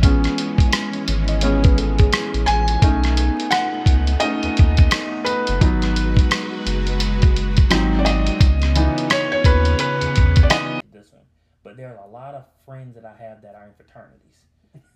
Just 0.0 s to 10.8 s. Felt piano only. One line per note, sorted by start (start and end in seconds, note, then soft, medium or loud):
0.02 1.41 G#3 medium
0.02 1.42 B3 soft
0.02 1.42 C#4 medium
1.43 1.74 G#3 soft
1.43 1.74 B3 soft
1.43 1.74 C#4 medium
2.46 3.55 G#5 loud
2.83 4.20 A3 medium
2.83 4.21 C#4 medium
2.83 4.21 D#4 medium
3.51 4.23 F#5 loud
4.20 4.53 A3 soft
4.20 4.53 C#4 soft
4.20 4.53 D#4 medium
4.20 5.29 D#5 medium
5.24 5.91 B4 medium
5.61 6.10 F#3 medium
5.61 6.10 B3 medium
5.61 6.11 D#4 medium
7.70 8.37 F#3 medium
7.70 8.37 C4 medium
7.70 8.37 D#4 medium
7.99 8.05 D5 medium
8.05 9.13 D#5 medium
8.75 9.24 E3 medium
8.75 9.25 B3 soft
8.75 9.25 D#4 medium
9.11 9.30 C#5 medium
9.32 9.44 C#5 medium
9.45 9.78 B4 medium
9.80 10.46 B4 medium
10.43 10.49 D5 medium
10.50 10.80 E3 soft
10.50 10.80 B3 soft
10.50 10.80 D#4 medium
10.50 10.80 D#5 loud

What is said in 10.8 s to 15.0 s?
to this one, but there are a lot of friends that I have that are in fraternities